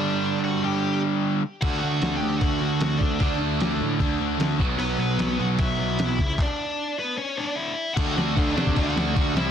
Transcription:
<<
  \new Staff \with { instrumentName = "Lead electric guitar" } { \time 4/4 \key b \minor \tempo 4 = 151 <d' d''>4 <fis' fis''>8 <g' g''>4 r4. | <fis' fis''>8 <fis' fis''>4 <g' g''>8 <fis' fis''>4. <d' d''>8~ | <d' d''>8 r2. r8 | <b b'>8 <b b'>4 <fis' fis''>8 <e' e''>2 |
<d' d''>4. <b b'>8 <cis' cis''>8 <d' d''>8 <e' e''>4 | \key d \mixolydian <fis' fis''>4 <d' d''>4 <fis' fis''>4. <e' e''>8 | }
  \new Staff \with { instrumentName = "Distorted electric guitar" } { \time 4/4 \key b \minor <g, d g>2.~ <g, d g>8 r8 | <d a d'>1 | <d a d'>2.~ <d a d'>8 <b, fis b>8~ | <b, fis b>2.~ <b, fis b>8 r8 |
r1 | \key d \mixolydian <d a d'>8 <d a d'>8 <d a d'>8 <d a d'>8 <d a d'>8 <d a d'>8 <d a d'>8 <c g c'>8 | }
  \new Staff \with { instrumentName = "Overdriven electric guitar" } { \time 4/4 \key b \minor <g, d g>4. <g, d g>2 r8 | <d a d'>2 <d a d'>2 | <d a d'>2 <d a d'>4. <b, fis b>8~ | <b, fis b>4. <b, fis b>2 r8 |
r1 | \key d \mixolydian <d a d'>8 <d a d'>8 <d a d'>8 <d a d'>8 <d a d'>8 <d a d'>8 <d a d'>8 <c g c'>8 | }
  \new Staff \with { instrumentName = "Picked electric bass" } { \clef bass \time 4/4 \key b \minor r1 | d,8 d,8 d,8 d,8 d,8 d,8 d,8 d,8 | d,8 d,8 d,8 a,8 d,8 d,8 d,8 b,,8 | b,,8 b,,8 b,,8 b,,8 b,,8 b,,8 b,,8 cis,8 |
r1 | \key d \mixolydian d,8 d,8 d,8 c8 d,8 d,8 d,8 c,8 | }
  \new DrumStaff \with { instrumentName = "Drums" } \drummode { \time 4/4 r4 r4 r4 r4 | <cymc bd>4 <cymr sn>4 <bd cymr>4 <cymr sn>8 bd8 | <bd cymr>4 <cymr sn>4 <bd cymr>4 <cymr sn>8 bd8 | cymr4 <cymr sn>4 <bd cymr>4 <cymr sn>8 bd8 |
<hc bd>4 r4 r4 r4 | <cymc bd>8 sn8 <cymc bd>8 sn16 bd16 <cymc bd>8 sn8 <cymc bd>8 sn8 | }
>>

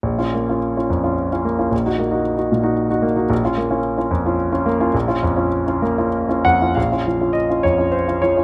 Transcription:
\new Staff \with { instrumentName = "Grand piano" } { \time 3/4 \key bes \minor \tempo 4 = 108 << { r2. | r2. | r2. | r2 r8 ges''8 |
f''4 ees''8 des''8 c''8 des''8 | } \\ { bes,,16 <des' f'>16 bes16 <des' f'>8 <des' f'>16 f,16 <des' f'>8 <des' f'>16 bes16 <des' f'>16 | bes,,16 <ees' ges'>16 bes16 <ees' ges'>8 <ees' ges'>16 bes,16 <ees' ges'>8 <ees' ges'>16 bes16 <ees' ges'>16 | bes,,16 <des' f'>16 bes16 <des' f'>8 <des' f'>16 f,16 <des' f'>8 <des' f'>16 bes16 <des' f'>16 | bes,,16 <des' f'>16 f,16 <des' f'>8 <des' f'>16 bes16 <des' f'>8 <des' f'>16 f,16 <des' f'>16 |
bes,,16 <des' f'>16 f16 <des' f'>8 <des' f'>16 f,16 <des' f'>8 <des' f'>16 f16 <des' f'>16 | } >> }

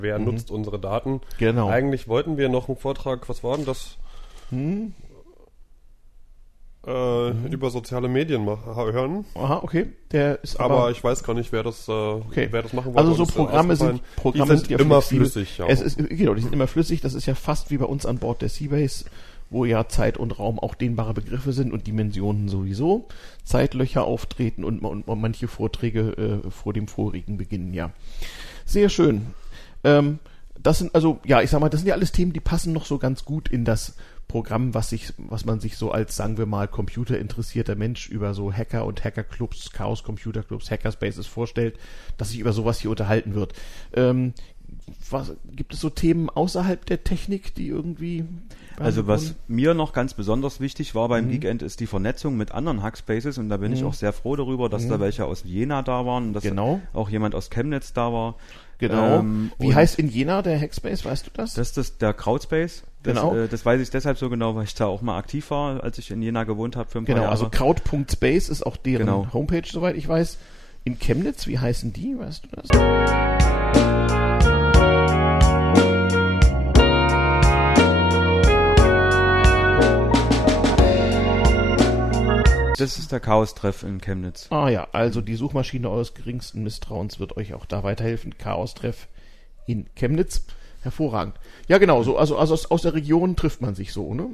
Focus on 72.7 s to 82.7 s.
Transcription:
<<
  \new Staff \with { instrumentName = "Horn section" } { \time 6/8 \key fis \major \tempo 4. = 60 << { ais'8 ais'8 gis'4 gis'8 ais'8 | ais'8 gis'8 ais'8 ais'8 ais'8 r8 | ais'8 ais'8 gis'8 ais'8 ais'8 gis'8 | fis'2 r4 |
r2. | } \\ { <cis' fis'>4 <d' eis'>4. r8 | <cis' fis'>4. r4. | <dis' eis'>4. r4. | <ais dis'>2 r4 |
r2. | } >> }
  \new Staff \with { instrumentName = "Upright piano" } { \time 6/8 \key fis \major <b fis' gis' ais' cis''>4 r8 <ais d' eis' gis' d''>4 r8 | <ais dis' fis' cis'' eis''>4 r8 <ais dis' eis' fis' cis''>4 r8 | <b dis' eis' gis' cis''>4 r8 <b dis' e' gis' cis''>4 r8 | <ais dis' fis' gis' cis''>4 r8 <ais dis' fis' gis' cis''>4 r8 |
<ais cis' eis' fis' cis''>4 r8 <ais cis' eis' fis' dis''>4 r8 | }
  \new Staff \with { instrumentName = "Upright piano" } { \clef bass \time 6/8 \key fis \major gis,4. ais,4. | dis4. r4. | cis4. r4. | r2 ais''8 dis''8 |
r2. | }
  \new Staff \with { instrumentName = "Tonewheel organ" } { \time 6/8 \key fis \major <fis b ais' cis''>4. <eis ais d' fis' gis'>4. | <dis eis fis cis' eis''>2. | <dis b cis' eis'>2. | <dis gis ais fis'>2. |
r4 eis'8 fis'8. gis'16 ais'8 | }
  \new Staff \with { instrumentName = "Tonewheel organ" } { \time 6/8 \key fis \major r2. | r2. | r2. | r2. |
<gis ais eis''>4. r8 <gis ais eis''>8 r8 | }
  \new Staff \with { instrumentName = "Fingered electric bass" } { \clef bass \time 6/8 \key fis \major gis,,4. ais,,4 d,8 | dis,4. fis,4 bis,,8 | cis,4. eis,4 eis,,8 | fis,,4. ais,,4 eis,,8 |
fis,,4. ais,,4 bis,,8 | }
  \new DrumStaff \with { instrumentName = "Drums" } \drummode { \time 6/8 <hh bd>8 hh8 <hh bd>8 <hh sn>8 hh8 <hh bd>8 | <hh bd>8 hh8 <hh bd>8 <hh sn>8 hh8 <hh bd>8 | <hh bd>8 hh8 <hh bd>8 <hh sn>8 hh8 <hh bd>8 | <hh bd>8 hh8 <hh bd>8 sn8 sn16 sn16 sn16 sn16 |
<cymc bd>8 hh8 <hh bd>8 <hh sn>8 hh8 <hh bd>8 | }
>>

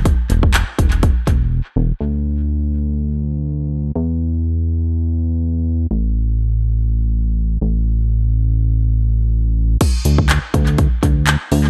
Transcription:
<<
  \new Staff \with { instrumentName = "Analog synth bass" } { \clef bass \time 4/4 \key e \mixolydian \tempo 4 = 123 e,,8 e,,4 e,,4 e,,4 e,,8 | d,1 | e,1 | a,,2.~ a,,8 a,,8~ |
a,,1 | r8 d,4 d,4 d,4 d,8 | }
  \new DrumStaff \with { instrumentName = "Drums" } \drummode { \time 4/4 <hh bd>8 hh16 bd16 <hc hh>8 <hh bd>16 hh16 <hh bd>8 <hh bd>8 r4 | r4 r4 r4 r4 | r4 r4 r4 r4 | r4 r4 r4 r4 |
r4 r4 r4 r4 | <cymc hh bd>8 hh16 bd16 <hc hh>8 <hh bd>16 hh16 <hh bd>8 <hh bd>8 <hc hh>8 hho8 | }
>>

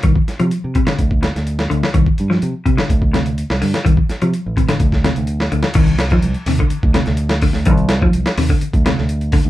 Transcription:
<<
  \new Staff \with { instrumentName = "Clean electric guitar" } { \clef bass \time 4/4 \key c \dorian \tempo 4 = 126 ees8 r16 f8 r16 c16 d8 r4 r16 d8 | ees8 r16 f8 r16 c16 d8 r16 c8 r8 d8 | ees8 r16 f8 r16 c16 d8 r16 c8 r8 d8 | ees8 r16 f8 r16 c16 d8 r16 c8 r8 d8 |
ees8 r16 f8 r16 c16 d8 r16 c8 r8 d8 | }
  \new Staff \with { instrumentName = "Fingered electric bass" } { \clef bass \time 4/4 \key c \dorian c,16 r8 c16 r16 c8. d,8. d,8. d,16 r16 | c,16 r16 g,8 c16 r16 c16 r16 d,4~ d,16 c,16 g,16 r16 | c,16 r8 c16 r16 a,,8. d,8. d,8. d,16 r16 | c,8. ees,16 c,16 r16 ees,16 r8 d,8 d,4 d,16 |
c,8. ees,16 c,16 r16 ees,16 r8 d,8 d,4 d,16 | }
  \new DrumStaff \with { instrumentName = "Drums" } \drummode { \time 4/4 <hh bd>16 bd16 <hh sn>16 hh16 hh8 <hh bd>16 <hh sn>16 <hh bd>16 bd16 <hh sn>16 <hh sn>16 hh16 sn16 hh16 sn16 | <hh bd>16 bd16 hh16 sn16 hh8 <hh bd>16 sn16 <hh bd>16 bd16 <hh sn>16 hh16 hh16 sn16 hho16 <hh sn>16 | <hh bd>16 bd16 <hh sn>16 hh16 hh8 <hh bd>16 <hh sn>16 <hh bd>16 <bd sn>16 <hh sn>16 hh16 hh16 sn16 hh16 sn16 | <cymc hh bd>16 hh16 <hh sn>16 <hh bd>16 hh16 hh16 hho16 <hh bd>16 hh16 bd16 <hh sn>16 <hh sn>16 hh16 <hh sn>16 <hho bd>16 sn16 |
<hh bd>16 hh16 <hh sn>16 bd16 hh16 <hh sn>16 hho16 bd16 hh16 <hh bd>16 <hh sn>16 sn16 hh16 hh16 <hho bd>16 hh16 | }
>>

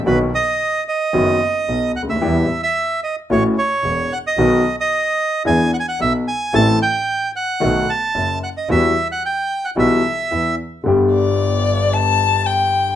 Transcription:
<<
  \new Staff \with { instrumentName = "Violin" } { \time 4/4 \key e \minor \tempo 4 = 111 r1 | r1 | r1 | r1 |
r1 | \key g \major r8 d''4. a''4 g''4 | }
  \new Staff \with { instrumentName = "Bandoneon" } { \time 4/4 \key e \minor b'8 dis''4 dis''2 fis''16 e''16~ | e''8. e''8. dis''8 cis''8 cis''4 fis''16 dis''16~ | dis''8. dis''4~ dis''16 gis''8 fis''32 gis''32 fis''16 e''8 gis''8 | a''8 g''4 fis''4 a''4 fis''16 dis''16 |
e''8. fis''16 g''8. fis''16 e''4. r8 | \key g \major r1 | }
  \new Staff \with { instrumentName = "Grand piano" } { \clef bass \time 4/4 \key e \minor <b,, b, dis fis b fis'>8 r4. <fis,, fis, dis fis b fis'>8 r8 <b,, b,>8 r32 cis,32 d,32 dis,32 | <e, e g b g'>8 r4. <a,, a, e a cis' fis'>8 r8 <e,, e,>8 r8 | <b,, b, dis fis b fis'>8 r4. <e, e b d' gis'>8 r8 <b,, b,>8 r8 | <a,, a, e a c' a'>8 r4. <b,, b, dis a b fis'>8 r8 <fis,, fis,>8 r8 |
<e, e g b fis'>8 r4. <b,, b, e g b fis'>8 r8 <e, e>8 r8 | \key g \major <g,, g, d g b g'>1 | }
  \new Staff \with { instrumentName = "Double bass" } { \clef bass \time 4/4 \key e \minor b,,8 r4. fis,,8 r8 b,,8 d,8 | e,8 r4. a,,8 r8 e,,8 r8 | b,,8 r4. e,8 r8 b,,8 r8 | a,,8 r4. b,,8 r8 fis,,8 r8 |
e,8 r4. b,,8 r8 e,8 r8 | \key g \major g,,1 | }
>>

